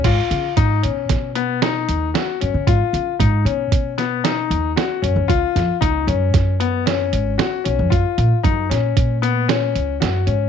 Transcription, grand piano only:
X:1
M:5/4
L:1/8
Q:1/4=114
K:G#dor
V:1 name="Grand piano"
E2 D C2 B, D2 F C | E2 D C2 B, D2 F C | E2 D C2 B, C2 F C | E2 D C2 B, C2 F C |]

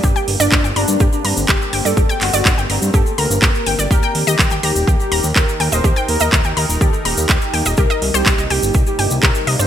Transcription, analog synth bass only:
X:1
M:4/4
L:1/16
Q:1/4=124
K:Gm
V:1 name="Analog synth bass" clef=bass
G,,, z G,,, G,,, G,,, G,,, G,,, G,, G,,, z G,, G,,, G,,, z G,,, G,, | G,,, z G,,, G,,, G,,, G,,, G,,, G,, G,,, z D,, G,,, G,,, z G,,, G,,, | E,, z E,, E,, E,, E,, E,, E,,, E,, z E,,, E,, E,, z E,, E,,, | E,, z E,, E,, E,, E,, E,, E,,, E,, z E,,, E,, E,, z E,, E,,, |
C,, z C,, C,, C,, C,, C,, G,,, C,, z G,,, C,, C,, z C,, G,,, |]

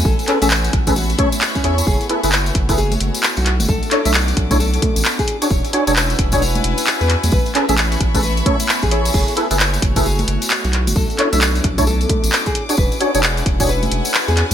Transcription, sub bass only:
X:1
M:4/4
L:1/16
Q:"Swing 16ths" 1/4=132
K:Emix
V:1 name="Sub bass" clef=bass
A,,, z2 A,,,3 A,,,4 z4 E,, z | F,,, z2 F,,,3 F,,,4 F,,, z2 B,,,2 F,,, | B,,, z2 B,,,3 B,,,4 z A,,, z4 | E,,, z2 E,,,3 E,,,4 E,,, z2 E,, z E,, |
A,,, z2 A,,,3 A,,,4 z3 A,,,3 | F,,, z2 F,,,3 F,,,4 F,,, z2 B,,,2 F,,, | B,,, z2 B,,,3 B,,,4 z A,,, z4 | E,,, z2 E,,,3 E,,,4 E,,, z2 E,, z2 |]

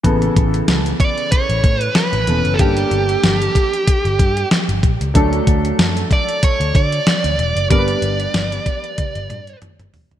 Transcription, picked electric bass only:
X:1
M:4/4
L:1/16
Q:"Swing 16ths" 1/4=94
K:Amix
V:1 name="Picked electric bass" clef=bass
A,,,2 A,,,2 C,,2 z3 A,,, A,,2 z A,,, E,,, F,,, | G,,,2 G,,,2 G,,,2 z3 G,,, G,,2 z G,,, _B,,, C,, | D,,2 D,,2 F,,2 z3 D,, D,2 z D,, E,,, F,,, | G,,,2 G,,,2 G,,,2 z3 G,,, G,,2 z G,,, E,,, F,,, |]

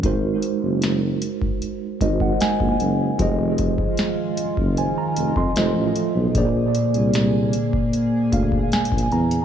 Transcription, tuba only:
X:1
M:4/4
L:1/16
Q:1/4=76
K:Fphr
V:1 name="Tuba" clef=bass
A,,,2 z G,,,4 z3 A,,,2 z B,,, G,,,2 | F,,,4 z2 G,,, G,,,2 z F,,, F,, F,,, =A,,, z _C,, | B,,,2 z C,,4 z3 =D,,2 z B,,, _F,,2 |]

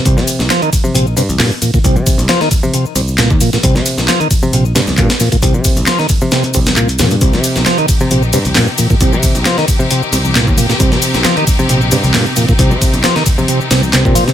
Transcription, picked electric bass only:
X:1
M:4/4
L:1/16
Q:"Swing 16ths" 1/4=134
K:Cm
V:1 name="Picked electric bass" clef=bass
C,, C,2 C,, z3 C, B,,,2 G,, C,, G,, z3 | C,, C,2 C,, z3 C, z2 C,,3 E,, z2 | C,, C,2 C,, z3 C, B,,,2 G,, C,, G,, z3 | C,, C,2 C,, z3 C,3 C,,4 F,, G,, |
C,, C,2 C,, z3 C, B,,,2 G,, C,, G,, z3 | C,, C,2 C,, z3 C, z2 C,,3 E,, z2 | C,, C,2 C,, z3 C, B,,,2 G,, C,, G,, z3 | C,, C,2 C,, z3 C, z2 C,,2 C,, B,,2 C, |]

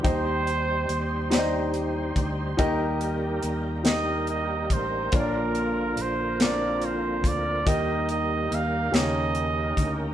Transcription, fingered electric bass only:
X:1
M:6/8
L:1/8
Q:3/8=47
K:Eb
V:1 name="Fingered electric bass" clef=bass
E,,2 E,,3 D,, | E,,2 E,,3 =A,,, | B,,,2 B,,,3 D,, | E,,2 E,, E,,2 D,, |]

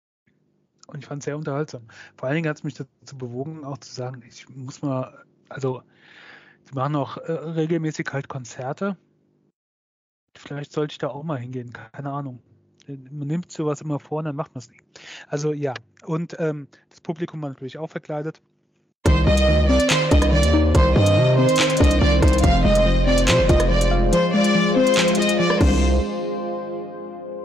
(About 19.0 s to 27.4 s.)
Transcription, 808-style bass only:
X:1
M:4/4
L:1/16
Q:1/4=142
K:Cm
V:1 name="808-style bass" clef=bass
C,,2 C,,2 D,,3/2 C,,3/2 z3 C,,3 E,,3 | C,,2 G,,2 C,3 z3 C,,2 C,,2 C,,2 | F,,,2 F,,,6 C, F,,, F,,,6 | z12 z2 C,,2- |
C,,2 z12 z2 |]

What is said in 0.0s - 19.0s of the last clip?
und ich fand es sehr unterhaltsam. Vor allen Dingen hat es mich dazu bewogen, auch zu sagen, ich muss mal, also die machen auch äh, regelmäßig halt Konzerte. Vielleicht sollte ich da auch mal hingehen, keine Ahnung. Man nimmt sowas immer vor und dann macht man es nicht. Also ja, und ähm, das Publikum war natürlich auch verkleidet.